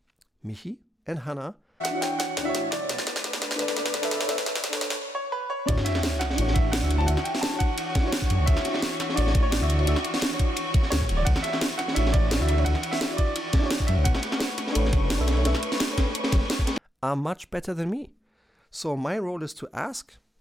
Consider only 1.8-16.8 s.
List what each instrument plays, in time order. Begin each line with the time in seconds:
Already playing: string section E3 D4 F#4 C#6
1.83 grand piano F#5, snare, closed hi-hat
1.91 fm electric piano D4 E4
1.95 fm electric piano F#4 C#5
2.01 grand piano G5, snare, closed hi-hat
2.19 grand piano F#5, snare, closed hi-hat
2.37 detuned saw bass D2, snare, closed hi-hat
2.43 fm electric piano D4 E4, grand piano E5
2.47 fm electric piano F#4 C#5
2.55 detuned saw bass A1, snare, closed hi-hat
2.71 detuned saw bass D1, grand piano D5, snare, closed hi-hat
2.89 detuned saw bass B1, string section A3 B3 D4 B4, snare, closed hi-hat
2.98 snare
3.07 snare, closed hi-hat
3.16 snare
3.24 snare, closed hi-hat
3.33 snare
3.42 snare, closed hi-hat
3.51 snare
3.56 detuned saw bass A1, fm electric piano D4 A4, snare, closed hi-hat
3.60 fm electric piano B4 D5
3.68 snare
3.77 detuned saw bass F#1, snare, closed hi-hat
3.86 snare
3.94 snare, closed hi-hat
4.02 detuned saw bass B1, fm electric piano D4 A4 B4 E5, snare
4.11 snare, closed hi-hat
4.19 fm electric piano D4 A4 B4 C#5, snare
4.27 detuned saw bass B1, fm electric piano D4 A4 B4 E5, snare, closed hi-hat
4.38 snare
4.46 snare, closed hi-hat
4.56 snare
4.64 snare, closed hi-hat
4.70 fm electric piano D4 A4, snare
4.74 fm electric piano B4 C#5
4.81 snare, closed hi-hat
4.90 snare
5.15 grand piano C#5
5.32 grand piano B4
5.50 grand piano C#5
5.65 detuned saw bass D2, string section E3 D4 F#4 C#6, fm electric piano D4 E4, grand piano D5, kick, closed hi-hat, ride, sub drop
5.70 fm electric piano F#4 C#5
5.78 snare
5.85 grand piano E5, snare, closed hi-hat, ride
5.95 snare
6.03 snare, closed hi-hat, ride
6.19 grand piano F#5, snare, closed hi-hat, ride
6.30 snare
6.35 detuned saw bass A1, fm electric piano D4 E4, closed hi-hat, ride
6.39 fm electric piano F#4 C#5
6.48 snare
6.54 detuned saw bass A1, grand piano E5, kick, closed hi-hat, ride
6.72 grand piano F#5, snare, closed hi-hat, ride
6.81 detuned saw bass D2, fm electric piano D4 E4 F#4 E5, snare
6.90 closed hi-hat, ride
6.98 fm electric piano D4 E4 F#4 C#5, grand piano A5, ride
7.06 detuned saw bass D2, fm electric piano D4 E4 F#4 E5, grand piano F#5, closed hi-hat, ride
7.17 snare
7.24 grand piano G5, closed hi-hat, ride
7.35 snare
7.41 grand piano A5, snare, closed hi-hat, ride
7.49 fm electric piano D4 E4, ride
7.53 fm electric piano F#4 C#5
7.59 grand piano F#5, kick, closed hi-hat, ride
7.78 closed hi-hat, ride
7.95 kick, snare, closed hi-hat, ride
8.01 fm electric piano D4 E4, snare
8.05 fm electric piano F#4 C#5
8.12 snare, closed hi-hat
8.22 kick, snare
8.30 detuned saw bass F#2, closed hi-hat, ride
8.39 detuned saw bass D2
8.46 detuned saw bass D2, grand piano E5, kick, closed hi-hat, ride
8.57 snare
8.65 snare, closed hi-hat, ride
8.74 snare
8.82 snare, closed hi-hat, ride
9.00 snare, closed hi-hat, ride
9.09 snare
9.14 detuned saw bass A1, fm electric piano D4 E4, grand piano D5, closed hi-hat, ride
9.18 fm electric piano F#4 C#5
9.27 snare
9.35 detuned saw bass A1, kick, closed hi-hat, ride
9.43 grand piano C#5
9.51 grand piano D5, snare, closed hi-hat, ride
9.60 detuned saw bass D2, fm electric piano D4 E4 F#4 E5, snare
9.69 closed hi-hat, ride
9.77 fm electric piano D4 E4 F#4 C#5, ride
9.85 detuned saw bass D2, fm electric piano D4 E4 F#4 E5, string section E4, closed hi-hat, ride
9.96 snare
10.04 closed hi-hat, ride
10.14 snare
10.21 snare, closed hi-hat, ride
10.28 fm electric piano D4 E4, ride
10.32 fm electric piano F#4 C#5
10.39 kick, closed hi-hat, ride
10.56 closed hi-hat, ride
10.74 kick, closed hi-hat, ride
10.83 snare
10.90 detuned saw bass D2, grand piano C#5, snare, closed hi-hat, ride
11.01 detuned saw bass A1, kick, snare
11.09 detuned saw bass D1, closed hi-hat, ride
11.17 grand piano D5
11.25 detuned saw bass D2, grand piano F#5, kick, closed hi-hat, ride
11.36 snare
11.43 grand piano E5, snare, closed hi-hat, ride
11.53 snare
11.61 snare, closed hi-hat, ride
11.78 grand piano F#5, snare, closed hi-hat, ride
11.88 snare
11.93 detuned saw bass A1, fm electric piano D4 E4, grand piano E5, closed hi-hat, ride
11.97 fm electric piano F#4 C#5
12.06 snare
12.12 detuned saw bass A1, grand piano D5, kick, closed hi-hat, ride
12.31 snare, closed hi-hat, ride
12.39 detuned saw bass D2, fm electric piano D4 E4 F#4 E5, snare
12.47 grand piano E5, closed hi-hat, ride
12.56 fm electric piano D4 E4 F#4 C#5, ride
12.64 detuned saw bass D2, fm electric piano D4 E4 F#4 E5, grand piano F#5, closed hi-hat, ride
12.75 snare
12.83 closed hi-hat, ride
12.91 grand piano E5, snare
13.01 snare, closed hi-hat, ride
13.07 fm electric piano D4 E4, ride
13.11 fm electric piano F#4 D5
13.17 grand piano D5, kick, closed hi-hat, ride
13.36 closed hi-hat, ride
13.53 kick, snare, closed hi-hat, ride
13.59 fm electric piano D4 E4, snare
13.63 fm electric piano F#4 C#5
13.71 snare, closed hi-hat, ride
13.80 kick, snare
13.87 detuned saw bass F#2, grand piano E5, closed hi-hat, ride
13.97 detuned saw bass D2
14.04 detuned saw bass B1, string section A3 D4 B4 C#6, grand piano F#5, kick, closed hi-hat, ride
14.15 snare
14.23 snare, closed hi-hat, ride
14.32 snare
14.40 snare, closed hi-hat, ride
14.58 snare, closed hi-hat, ride
14.67 snare
14.72 detuned saw bass A1, fm electric piano D4 A4, closed hi-hat, ride
14.76 fm electric piano B4 C#5
14.85 snare
14.93 detuned saw bass F#1, kick, closed hi-hat, ride
15.10 snare, closed hi-hat, ride
15.18 detuned saw bass B1, fm electric piano D4 A4 B4 E5, snare
15.27 snare, closed hi-hat, ride
15.35 fm electric piano D4 A4 B4 C#5, ride
15.44 detuned saw bass B1, fm electric piano D4 A4 B4 E5, snare, closed hi-hat, ride
15.54 snare
15.63 closed hi-hat, ride
15.72 snare
15.80 snare, closed hi-hat, ride
15.86 fm electric piano D4 A4, ride
15.90 fm electric piano B4 C#5
15.98 kick, snare, closed hi-hat, ride
16.15 closed hi-hat, ride
16.24 snare, ride
16.32 detuned saw bass F#1, kick, snare, closed hi-hat, ride
16.50 snare, closed hi-hat, ride
16.59 kick, snare
16.67 snare, closed hi-hat, ride